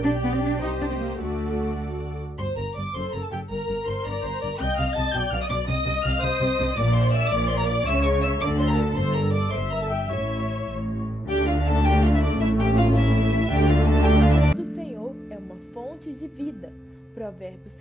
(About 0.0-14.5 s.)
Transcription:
<<
  \new Staff \with { instrumentName = "Violin section" } { \time 6/8 \key g \minor \tempo 4. = 109 g''4. ees''4. | d''2~ d''8 r8 | c'''8 bes''8 d'''8 c'''8 bes''16 a''16 g''8 | bes''4 c'''8 bes''4. |
g'''8 f'''8 a'''8 g'''8 f'''16 ees'''16 d'''8 | ees'''4 f'''8 ees'''4. | \key d \minor d'''8 c'''8 e'''8 d'''8 c'''16 bes''16 d'''8 | e'''8 cis'''8 e'''8 d'''8 c'''16 bes''16 a''8 |
c'''8 bes''8 d'''8 c'''8 bes''16 a''16 g''8 | e''4. r4. | g''8 f''8 a''8 g''8 f''16 e''16 d''8 | e''8 g''8 f''8 e''4. |
g''8 f''8 a''8 g''8 f''16 e''16 d''8 | }
  \new Staff \with { instrumentName = "Viola section" } { \time 6/8 \key g \minor << { g'4. g'4. | fis'2~ fis'8 r8 | r4. a'4. | bes'4. d''8 c''8 d''8 |
ees''4. d''4. | ees''4. c''4. | \key d \minor d''2. | cis''4. a'4.~ |
a'4. e''4. | cis''2~ cis''16 r8. | a2.~ | a2. |
a2. | } \\ { d''4. c''4. | a'2~ a'8 r8 | r2. | r2. |
r2. | r2. | r2. | r2. |
r2. | r2. | d'2. | cis'2. |
d'2. | } >> }
  \new Staff \with { instrumentName = "Violin section" } { \time 6/8 \key g \minor g'4. g'4. | fis'2~ fis'16 r8. | c''8 bes'8 d''8 c''8 bes'16 a'16 g'8 | bes'4 c''8 bes'4. |
g''8 f''8 a''8 g''8 f''16 ees''16 d''8 | ees''4 f''8 ees''4. | \key d \minor d''8 c''8 e''8 d''8 c''16 bes'16 d''8 | e''8 cis''8 e''8 d''8 c''16 bes'16 a'8 |
c''8 bes'8 d''8 c''8 bes'16 a'16 g'8 | e'4. r4. | g'8 f'8 a'8 g'8 f'16 e'16 d'8 | e'8 g'8 f'8 e'4. |
g'8 f'8 a'8 g'8 f'16 e'16 d'8 | }
  \new Staff \with { instrumentName = "Cello section" } { \clef bass \time 6/8 \key g \minor d'8 b16 c'16 d'8 ees'8 d'16 c'16 bes8 | a4. r4. | g,8 g,8 g,8 fis,8 fis,8 fis,8 | g,8 g,8 g,8 g,8 g,8 g,8 |
c8 c8 c8 b,8 b,8 b,8 | c8 c8 c8 c8 c8 c8 | \key d \minor bes,4. bes,4. | cis4. d4. |
g,4. g,4. | a,4. a,4. | d2. | a,2. |
d2. | }
  \new Staff \with { instrumentName = "Double bass section" } { \clef bass \time 6/8 \key g \minor b,,4. c,4. | d,2~ d,8 r8 | g,,8 g,,8 g,,8 fis,,8 fis,,8 fis,,8 | g,,8 g,,8 g,,8 g,,8 g,,8 g,,8 |
c,8 c,8 c,8 b,,8 b,,8 b,,8 | c,8 c,8 c,8 c,8 c,8 c,8 | \key d \minor bes,,4. bes,,4. | cis,4. d,4. |
g,,4. g,,4. | a,,4. a,,4. | d,2. | a,,2. |
d,2. | }
>>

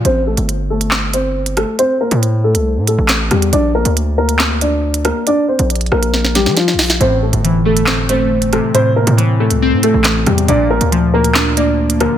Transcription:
<<
  \new Staff \with { instrumentName = "Grand piano" } { \time 4/4 \key a \phrygian \tempo 4 = 138 <c' c''>8 <a a'>8 r8 <a a'>4 <c' c''>4 <a a'>8 | <c' c''>8 <bes bes'>8 r8 <a a'>4 <a a'>4 <g g'>8 | <d' d''>8 <bes bes'>8 r8 <bes bes'>4 <d' d''>4 <bes bes'>8 | <d' d''>8 <c' c''>8 r8 <bes bes'>4 <g g'>8 <f f'>4 |
<c' c''>8 <a a'>8 r8 <a a'>4 <c' c''>4 <a a'>8 | <c' c''>8 <bes bes'>8 r8 <a a'>4 <a a'>4 <g g'>8 | <d' d''>8 <bes bes'>8 r8 <bes bes'>4 <d' d''>4 <bes bes'>8 | }
  \new Staff \with { instrumentName = "Synth keys" } { \clef bass \time 4/4 \key a \phrygian r1 | r1 | r1 | r1 |
a,4 e8 a8 c'8 a4 c8 | a,4 e8 a8 c'8 a4 c8 | bes,4 f8 bes8 d'8 bes4 d8 | }
  \new Staff \with { instrumentName = "808-style bass" } { \clef bass \time 4/4 \key a \phrygian a,,8. g,,2. r16 | r8. a,4 c,8 a,8 a,,8. e,8 | bes,,8. d,2. r16 | r8. bes,,8. bes,,4~ bes,,16 f8~ f32 bes,,8~ bes,,32 |
a,,8. g,,2. r16 | r8. a,4 c,8 a,8 a,,8. e,8 | bes,,8. d,2. r16 | }
  \new DrumStaff \with { instrumentName = "Drums" } \drummode { \time 4/4 hh8. hh16 hh8. hh16 <hc sn>8 hh8 r16 hh16 <hh ss>8 | hh8. hh16 hh8. hh16 r8 hh8 <hc hh sn>8 <hh ss>16 hh16 | hh8. hh16 hh8. hh16 <hc sn>8 hh8 r16 hh16 <hh ss>8 | hh8. hh16 hh32 hh32 hh32 hh32 ss16 hh16 sn16 sn16 <hh sn>16 sn16 <hh sn>16 sn16 <hho sn>16 <hh sn>16 |
hh8. hh16 hh8. hh16 <hc sn>8 hh8 r16 hh16 <hh ss>8 | hh8. hh16 hh8. hh16 r8 hh8 <hc hh sn>8 <hh ss>16 hh16 | hh8. hh16 hh8. hh16 <hc sn>8 hh8 r16 hh16 <hh ss>8 | }
>>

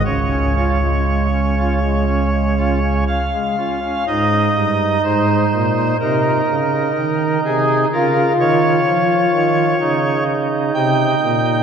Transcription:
<<
  \new Staff \with { instrumentName = "Pipe organ" } { \time 4/4 \key des \major \tempo 4 = 62 << { <des, des''>2. f''4 | \key aes \major ees''4 c''4 bes'4. aes'8 | bes'8 des''2 r8 g''4 | } \\ { r1 | ees'2 ees'2 | f'2 ees'2 | } >> }
  \new Staff \with { instrumentName = "Pipe organ" } { \clef bass \time 4/4 \key des \major des16 des'16 <des' f'>16 aes8 des'16 <des' f'>16 aes16 des'16 aes16 <des' f'>16 des'16 r16 aes16 <des' f'>16 des'16 | \key aes \major aes,8 g,8 aes,8 bes,8 c8 des8 ees8 c8 | des8 ees8 f8 ees8 des4 c8 bes,8 | }
>>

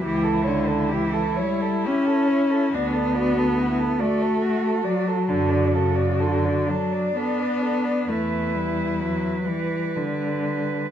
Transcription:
<<
  \new Staff \with { instrumentName = "Cello" } { \time 12/8 \key d \major \tempo 4. = 44 g'16 a'16 cis''16 a'16 g'16 a'16 cis''16 a'16 g'16 a'16 cis''16 a'16 fis'16 a'16 d''16 a'16 fis'16 a'16 d''16 a'16 fis'16 a'16 d''16 a'16 | a'16 d''16 a'16 d''16 a'16 d''16 a'16 d''16 a'16 d''16 a'16 d''16 b'16 b'16 b'16 b'16 b'16 b'16 b'16 b'16 b'16 b'16 b'16 b'16 | }
  \new Staff \with { instrumentName = "Cello" } { \time 12/8 \key d \major e'2. d'8 fis'8 e'8 fis'4. | fis'4. d'4. e'4. g4. | }
  \new Staff \with { instrumentName = "Cello" } { \clef bass \time 12/8 \key d \major e8 d8 e8 g8 cis'4 b4. a4 fis8 | d8 cis8 d8 fis8 b4 a8 g8 fis8 e8 d4 | }
  \new Staff \with { instrumentName = "Cello" } { \clef bass \time 12/8 \key d \major cis,4. r4. d,4. r4. | fis,4. r4. e,4. r4. | }
>>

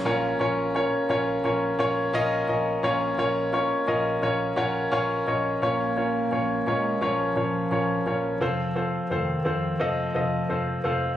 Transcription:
<<
  \new Staff \with { instrumentName = "Grand piano" } { \time 4/4 \key bes \minor \tempo 4 = 86 <des' f' bes' des''>8 <des' f' bes' des''>8 <des' f' bes' des''>8 <des' f' bes' des''>8 <des' f' bes' des''>8 <des' f' bes' des''>8 <des' f' bes' ees''>8 <des' f' bes' ees''>8 | <des' f' bes' des''>8 <des' f' bes' des''>8 <des' f' bes' des''>8 <des' f' bes' ees''>8 <des' f' bes' des''>8 <des' f' bes' des'' ges''>8 <des' f' bes' des'' f''>8 <des' f' bes' des'' ees''>8 | <des' f' bes' des''>8 <des' f' bes' des''>8 <des' f' bes' des''>8 <des' f' bes' des''>8 <des' f' bes' des''>8 <des' f' bes' des''>8 <des' f' bes' des''>8 <des' f' bes' des''>8 | <c' f' a' c''>8 <c' f' a' c''>8 <c' f' a' c''>8 <c' f' a' c''>8 <c' f' a' ees''>8 <c' f' a' ees''>8 <c' f' a' c''>8 <c' f' a' c''>8 | }
  \new Staff \with { instrumentName = "Grand piano" } { \clef bass \time 4/4 \key bes \minor bes,4. r2 r8 | bes,4. r2 r8 | bes,4. r2 r8 | r1 | }
  \new Staff \with { instrumentName = "Bass clarinet" } { \clef bass \time 4/4 \key bes \minor r1 | r1 | bes4. aes8 f8 f4. | f4 ees4 f4. r8 | }
  \new Staff \with { instrumentName = "Picked electric bass" } { \clef bass \time 4/4 \key bes \minor bes,,8 bes,,8. r16 bes,,8 bes,,8 bes,,8 bes,,8 bes,,8 | bes,,8 bes,,8. r16 bes,,8 bes,,8 bes,,8 bes,,8 bes,,8 | bes,,4 bes,,8 bes,8 bes,,8 bes,,8 bes,,8 bes,,8 | f,,4 f,,8 f,8 f,,8 f,,8 f,,8 f,,8 | }
>>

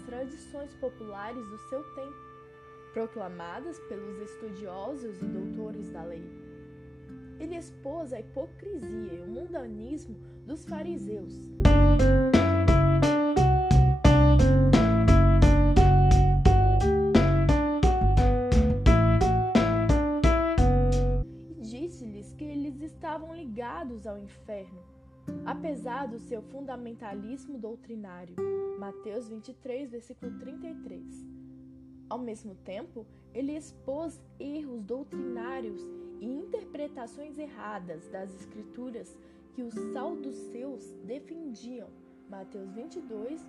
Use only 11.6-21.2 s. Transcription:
<<
  \new Staff \with { instrumentName = "Grand piano" } { \time 7/8 \key g \major \tempo 4 = 87 d'8 c'8 e'8 e'8 d'8 fis'4 | d'8 c'8 e'8 e'8 d'8 fis'4 | fis'8 g'8 e'8 d'8 fis'8 b4 | e'8 fis'8 e'8 d'8 e'8 b4 | }
  \new Staff \with { instrumentName = "Upright bass" } { \clef bass \time 7/8 \key g \major fis,,8 fis,,16 r16 fis,8 fis,,8 r8 c,16 r16 c,16 r16 | c,8 fis,,8 a,,8 fis,,4 fis,,4 | g,,8 d,8 fis,,8 r8. g,,8 r16 d,16 g,,16 | a,,8 a,,16 r16 a,,8 r4 fis,,4 | }
  \new DrumStaff \with { instrumentName = "Drums" } \drummode { \time 7/8 <hh bd>8 hh8 <hh sn>8 <hh bd>8 hh8 hh8 <hh bd>8 | <hh bd>8 hh8 <hh sn>8 <hh bd>8 <hh bd>8 <hh bd sn>8 <hh bd>8 | <hh bd>8 hh8 <hh sn>8 <hh bd>8 <hh bd>8 <hh bd sn>8 <hh bd sn>8 | <hh bd>8 hh8 <hh sn>8 <hh bd>8 <hh bd>8 <hh bd>8 hh8 | }
>>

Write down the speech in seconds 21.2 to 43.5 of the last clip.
e disse-lhes que eles estavam ligados ao inferno apesar do seu fundamentalismo doutrinário. Mateus 23, versículo 33. Ao mesmo tempo, ele expôs erros doutrinários e interpretações erradas das Escrituras que os seus defendiam. Mateus 22,